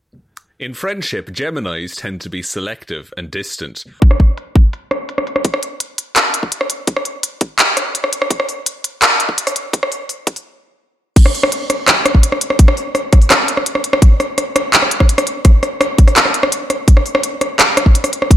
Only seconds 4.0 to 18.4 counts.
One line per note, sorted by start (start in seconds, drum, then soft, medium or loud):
4.02 kick loud
4.02 closed hi-hat medium
4.11 cross-stick soft
4.20 kick medium
4.20 closed hi-hat soft
4.38 closed hi-hat medium
4.56 kick medium
4.56 closed hi-hat medium
4.73 closed hi-hat medium
4.91 cross-stick soft
4.91 closed hi-hat medium
5.09 closed hi-hat medium
5.18 cross-stick soft
5.27 closed hi-hat medium
5.36 cross-stick medium
5.45 kick loud
5.45 closed hi-hat medium
5.54 cross-stick soft
5.63 closed hi-hat soft
5.80 closed hi-hat medium
5.98 closed hi-hat medium
6.16 clap loud
6.16 closed hi-hat medium
6.34 closed hi-hat medium
6.43 kick medium
6.52 closed hi-hat medium
6.61 cross-stick soft
6.70 closed hi-hat medium
6.87 kick loud
6.87 closed hi-hat medium
6.96 cross-stick soft
7.05 closed hi-hat soft
7.23 closed hi-hat medium
7.41 kick loud
7.41 closed hi-hat medium
7.59 clap loud
7.59 closed hi-hat medium
7.77 cross-stick medium
7.77 closed hi-hat medium
7.95 closed hi-hat medium
8.04 cross-stick medium
8.13 closed hi-hat medium
8.22 cross-stick medium
8.30 kick loud
8.30 closed hi-hat medium
8.40 cross-stick soft
8.49 open hi-hat soft
8.66 closed hi-hat medium
8.84 closed hi-hat medium
9.02 clap loud
9.02 closed hi-hat medium
9.20 closed hi-hat medium
9.29 kick medium
9.38 closed hi-hat medium
9.47 cross-stick soft
9.47 open hi-hat medium
9.56 closed hi-hat medium
9.73 kick loud
9.73 closed hi-hat medium
9.83 cross-stick soft
9.92 open hi-hat soft
10.09 open hi-hat soft
10.27 kick loud
10.27 closed hi-hat medium
10.36 open hi-hat soft
11.16 kick loud
11.16 closed hi-hat medium
11.16 crash loud
11.26 cross-stick medium
11.35 open hi-hat soft
11.43 cross-stick medium
11.52 closed hi-hat medium
11.70 cross-stick medium
11.70 closed hi-hat medium
11.88 cross-stick medium
11.88 clap loud
11.88 closed hi-hat medium
12.06 cross-stick medium
12.06 closed hi-hat medium
12.15 kick medium
12.23 closed hi-hat medium
12.32 cross-stick medium
12.41 closed hi-hat medium
12.50 cross-stick medium
12.59 kick loud
12.59 closed hi-hat medium
12.68 cross-stick medium
12.77 open hi-hat soft
12.95 cross-stick medium
12.95 open hi-hat soft
13.13 kick loud
13.13 cross-stick medium
13.13 closed hi-hat medium
13.22 open hi-hat soft
13.30 cross-stick medium
13.30 clap loud
13.30 closed hi-hat medium
13.48 closed hi-hat medium
13.57 cross-stick medium
13.66 closed hi-hat medium
13.75 cross-stick medium
13.84 closed hi-hat medium
13.93 cross-stick medium
14.02 kick loud
14.02 closed hi-hat medium
14.20 cross-stick medium
14.20 open hi-hat soft
14.38 cross-stick medium
14.38 closed hi-hat medium
14.56 cross-stick medium
14.56 closed hi-hat medium
14.73 clap loud
14.73 closed hi-hat medium
14.82 cross-stick medium
14.91 closed hi-hat medium
15.00 kick medium
15.00 cross-stick medium
15.09 closed hi-hat medium
15.18 cross-stick medium
15.18 open hi-hat medium
15.27 closed hi-hat medium
15.45 kick loud
15.45 cross-stick soft
15.45 closed hi-hat medium
15.63 cross-stick soft
15.63 open hi-hat soft
15.81 cross-stick medium
15.81 open hi-hat soft
15.98 kick loud
15.98 closed hi-hat medium
16.08 cross-stick soft
16.08 open hi-hat soft
16.16 clap loud
16.16 closed hi-hat medium
16.25 cross-stick soft
16.34 closed hi-hat medium
16.43 cross-stick medium
16.52 closed hi-hat medium
16.70 cross-stick medium
16.70 closed hi-hat medium
16.88 kick loud
16.88 closed hi-hat medium
16.97 cross-stick medium
17.06 open hi-hat soft
17.15 cross-stick medium
17.23 closed hi-hat medium
17.41 cross-stick medium
17.41 closed hi-hat medium
17.59 cross-stick soft
17.59 clap loud
17.59 closed hi-hat medium
17.77 cross-stick medium
17.77 closed hi-hat medium
17.86 kick medium
17.95 closed hi-hat medium
18.04 cross-stick soft
18.04 open hi-hat medium
18.13 closed hi-hat medium
18.22 cross-stick medium
18.31 kick loud
18.31 closed hi-hat medium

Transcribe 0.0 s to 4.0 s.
In friendship, Geminis tend to be selective and distant,